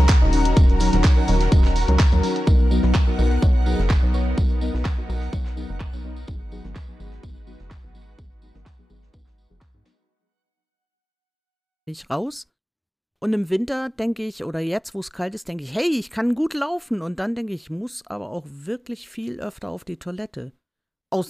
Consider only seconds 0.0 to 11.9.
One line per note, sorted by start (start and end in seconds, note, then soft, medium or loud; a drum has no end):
0.00 0.17 C#2 medium
0.00 2.43 D#3 medium
0.00 0.19 F#3 medium
0.00 0.19 C#4 medium
0.00 2.43 C#4 medium
0.00 0.19 D#4 medium
0.00 2.43 F#4 medium
0.00 0.19 G#4 medium
0.00 6.24 A#4 medium
0.00 10.10 F#5 medium
0.00 2.38 A#5 loud
0.08 kick loud
0.08 snare loud
0.08 clap loud
0.08 closed hi-hat medium
0.08 tambourine medium
0.21 0.54 D#1 medium
0.21 0.30 F#3 medium
0.21 0.30 C#4 medium
0.21 0.30 D#4 medium
0.21 0.30 D#5 medium
0.21 closed hi-hat soft
0.33 0.54 F#3 medium
0.33 0.54 C#4 medium
0.33 0.54 D#4 medium
0.33 0.54 D#5 medium
0.33 open hi-hat medium
0.45 closed hi-hat soft
0.57 0.90 D#1 loud
0.57 0.78 F#3 medium
0.57 0.78 C#4 medium
0.57 0.78 D#4 medium
0.57 0.78 A#4 loud
0.57 kick loud
0.57 closed hi-hat medium
0.57 tambourine medium
0.69 closed hi-hat soft
0.80 0.91 F#3 medium
0.80 0.91 C#4 medium
0.80 0.91 D#4 medium
0.80 0.91 A#4 medium
0.80 open hi-hat loud
0.80 tambourine medium
0.93 1.02 D#1 medium
0.93 1.14 F#3 medium
0.93 1.14 C#4 medium
0.93 1.14 D#4 medium
0.93 1.14 C#5 medium
0.93 snare soft
0.93 closed hi-hat soft
1.04 kick loud
1.04 snare loud
1.04 clap loud
1.04 closed hi-hat medium
1.04 tambourine medium
1.17 1.23 F#3 medium
1.17 1.23 C#4 medium
1.17 1.23 D#4 medium
1.17 1.23 A#4 loud
1.28 1.48 D#1 medium
1.28 1.49 F#3 medium
1.28 1.49 C#4 medium
1.28 1.49 D#4 medium
1.28 1.49 A#4 loud
1.28 open hi-hat medium
1.28 tambourine medium
1.41 snare soft
1.41 closed hi-hat soft
1.52 1.85 D#1 medium
1.52 1.73 F#3 medium
1.52 1.73 C#4 medium
1.52 1.73 D#4 medium
1.52 1.73 D#5 loud
1.52 kick loud
1.52 closed hi-hat medium
1.52 tambourine medium
1.64 snare soft
1.64 clap soft
1.64 closed hi-hat soft
1.76 open hi-hat loud
1.76 tambourine medium
1.88 1.98 C#2 medium
1.88 1.94 F#3 medium
1.88 1.94 C#4 medium
1.88 1.94 D#4 medium
1.88 1.94 A#4 medium
1.88 closed hi-hat soft
1.99 kick loud
1.99 snare loud
1.99 clap loud
1.99 closed hi-hat medium
1.99 tambourine medium
2.12 2.21 D#2 medium
2.12 2.18 F#3 medium
2.12 2.18 C#4 medium
2.12 2.18 D#4 medium
2.12 2.18 A#4 loud
2.12 closed hi-hat soft
2.23 2.34 F#3 medium
2.23 2.34 C#4 medium
2.23 2.34 D#4 medium
2.23 2.34 A#4 medium
2.23 open hi-hat medium
2.23 tambourine medium
2.36 closed hi-hat soft
2.47 2.80 B1 medium
2.47 2.68 F#3 medium
2.47 2.68 B3 medium
2.47 6.24 B3 medium
2.47 2.68 D#4 medium
2.47 10.05 D#4 medium
2.47 2.68 A#4 loud
2.47 kick loud
2.47 tambourine medium
2.71 2.82 F#3 medium
2.71 2.82 B3 medium
2.71 2.82 D#4 medium
2.71 2.82 A#4 medium
2.71 tambourine medium
2.83 2.93 B1 medium
2.83 3.04 F#3 medium
2.83 3.04 B3 medium
2.83 3.04 D#4 medium
2.83 3.04 B4 medium
2.83 snare soft
2.94 kick loud
2.94 snare loud
2.94 clap loud
2.94 tambourine medium
3.07 3.13 F#3 medium
3.07 3.13 B3 medium
3.07 3.13 D#4 medium
3.07 3.13 A#4 medium
3.19 3.39 B1 medium
3.19 3.40 F#3 medium
3.19 3.40 B3 medium
3.19 3.40 D#4 medium
3.19 3.40 A#4 loud
3.19 tambourine medium
3.30 snare soft
3.42 3.75 B1 medium
3.42 3.63 F#3 medium
3.42 3.63 B3 medium
3.42 3.63 D#4 medium
3.42 3.63 C#5 loud
3.42 kick loud
3.42 tambourine medium
3.66 3.99 F#3 medium
3.66 3.99 B3 medium
3.66 3.99 D#4 medium
3.66 3.99 G#4 medium
3.66 tambourine medium
3.79 3.98 F#1 medium
3.79 snare soft
3.90 kick loud
3.90 snare loud
3.90 clap loud
3.90 tambourine medium
4.02 4.35 B1 medium
4.02 4.11 F#3 medium
4.02 4.11 B3 medium
4.02 4.11 D#4 medium
4.02 4.11 C#5 medium
4.02 closed hi-hat soft
4.14 4.35 F#3 medium
4.14 4.35 B3 medium
4.14 4.35 D#4 medium
4.14 4.35 C#5 medium
4.14 tambourine medium
4.37 4.71 B1 medium
4.37 4.59 F#3 medium
4.37 4.59 B3 medium
4.37 4.59 D#4 medium
4.37 4.59 A#4 loud
4.37 kick loud
4.37 tambourine medium
4.50 closed hi-hat soft
4.61 4.72 F#3 medium
4.61 4.72 B3 medium
4.61 4.72 D#4 medium
4.61 4.72 A#4 medium
4.61 tambourine medium
4.74 4.83 B1 medium
4.74 4.95 F#3 medium
4.74 4.95 B3 medium
4.74 4.95 D#4 medium
4.74 4.95 B4 medium
4.74 snare soft
4.85 kick loud
4.85 snare loud
4.85 clap loud
4.85 tambourine medium
4.98 5.04 F#3 medium
4.98 5.04 B3 medium
4.98 5.04 D#4 medium
4.98 5.04 A#4 medium
5.09 5.29 B1 medium
5.09 5.30 F#3 medium
5.09 5.30 B3 medium
5.09 5.30 D#4 medium
5.09 5.30 A#4 loud
5.09 tambourine medium
5.21 snare soft
5.33 5.66 B1 medium
5.33 5.54 F#3 loud
5.33 5.54 B3 medium
5.33 5.54 D#4 medium
5.33 5.54 C#5 loud
5.33 kick loud
5.33 tambourine medium
5.45 snare soft
5.45 clap soft
5.57 5.90 F#3 medium
5.57 5.90 B3 medium
5.57 5.90 D#4 medium
5.57 5.90 G#4 medium
5.57 tambourine medium
5.69 5.89 F#1 medium
5.80 kick loud
5.80 clap loud
5.80 tambourine medium
5.93 6.25 B1 medium
5.93 6.02 F#3 medium
5.93 6.02 B3 medium
5.93 6.02 D#4 medium
5.93 6.02 C#5 medium
5.93 tambourine medium
6.04 6.25 F#3 medium
6.04 6.25 B3 medium
6.04 6.25 D#4 medium
6.04 6.25 C#5 medium
6.16 tambourine soft
6.27 6.61 G#1 loud
6.27 6.49 F#3 medium
6.27 10.05 G#3 medium
6.27 6.49 B3 medium
6.27 6.49 D#4 medium
6.27 10.05 F#4 medium
6.27 6.49 G#4 loud
6.27 10.05 B4 medium
6.27 kick loud
6.27 tambourine medium
6.52 6.62 F#3 medium
6.52 6.63 B3 medium
6.52 6.62 D#4 medium
6.52 6.62 G#4 medium
6.52 tambourine medium
6.64 6.74 G#1 medium
6.64 6.85 F#3 medium
6.64 6.85 B3 medium
6.64 6.85 D#4 medium
6.64 6.85 A#4 medium
6.64 snare soft
6.76 kick loud
6.76 snare loud
6.76 clap loud
6.76 tambourine medium
6.88 6.94 F#3 medium
6.88 6.94 B3 medium
6.88 6.94 D#4 medium
6.88 6.94 G#4 medium
6.99 7.20 G#1 medium
6.99 7.21 F#3 medium
6.99 7.21 B3 medium
6.99 7.21 D#4 medium
6.99 7.21 G#4 loud
6.99 tambourine medium
7.12 snare soft
7.23 7.56 G#1 medium
7.23 7.44 F#3 medium
7.23 7.44 B3 medium
7.23 7.44 D#4 medium
7.23 7.44 B4 loud
7.23 kick loud
7.23 tambourine medium
7.47 7.80 F#3 medium
7.47 7.80 B3 medium
7.47 7.80 D#4 medium
7.47 7.80 F#4 medium
7.47 tambourine medium
7.60 7.79 F#1 medium
7.60 snare soft
7.71 kick loud
7.71 snare medium
7.71 clap loud
7.71 tambourine medium
7.83 8.16 G#1 medium
7.83 7.92 F#3 medium
7.83 7.92 B3 medium
7.83 7.92 D#4 medium
7.83 7.92 B4 medium
7.83 closed hi-hat soft
7.95 8.16 F#3 medium
7.95 8.16 B3 medium
7.95 8.16 D#4 medium
7.95 8.16 B4 medium
7.95 tambourine medium
8.18 8.52 G#1 medium
8.18 8.40 F#3 medium
8.18 8.40 B3 medium
8.18 8.40 D#4 medium
8.18 8.40 G#4 loud
8.18 kick loud
8.18 tambourine medium
8.32 closed hi-hat soft
8.42 8.53 F#3 medium
8.42 8.53 B3 medium
8.42 8.53 D#4 medium
8.42 8.53 G#4 medium
8.42 tambourine medium
8.55 8.64 G#1 medium
8.55 8.76 F#3 medium
8.55 8.76 B3 medium
8.55 8.76 D#4 medium
8.55 8.76 A#4 medium
8.55 snare soft
8.66 kick loud
8.66 snare loud
8.66 clap loud
8.66 tambourine medium
8.79 8.85 F#3 medium
8.79 8.85 B3 medium
8.79 8.85 D#4 medium
8.79 8.85 G#4 medium
8.90 9.10 G#1 medium
8.90 9.11 F#3 medium
8.90 9.11 B3 medium
8.90 9.11 D#4 medium
8.90 9.11 G#4 loud
8.90 tambourine medium
9.03 snare soft
9.13 9.47 G#1 medium
9.13 9.35 F#3 medium
9.13 9.35 B3 medium
9.13 9.35 D#4 medium
9.13 9.35 B4 loud
9.13 kick loud
9.13 tambourine medium
9.26 snare soft
9.26 clap soft
9.38 tambourine medium
9.50 9.60 F#1 medium
9.50 9.56 F#3 medium
9.50 9.56 B3 medium
9.50 9.56 D#4 medium
9.50 9.56 G#4 medium
9.50 closed hi-hat soft
9.61 kick loud
9.61 snare loud
9.61 clap loud
9.61 tambourine medium
9.74 9.83 G#2 medium
9.74 9.80 F#3 medium
9.74 9.80 B3 medium
9.74 9.80 D#4 medium
9.74 9.80 G#4 medium
9.85 9.96 F#3 medium
9.85 9.96 B3 medium
9.85 9.96 D#4 medium
9.85 9.96 G#4 medium
9.85 snare loud
9.85 tambourine medium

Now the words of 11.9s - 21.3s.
ich raus. Und im Winter denke ich, oder jetzt, wo es kalt ist, denke ich, hey, ich kann gut laufen. Und dann denke ich, ich muss aber auch wirklich viel öfter auf die Toilette. Aus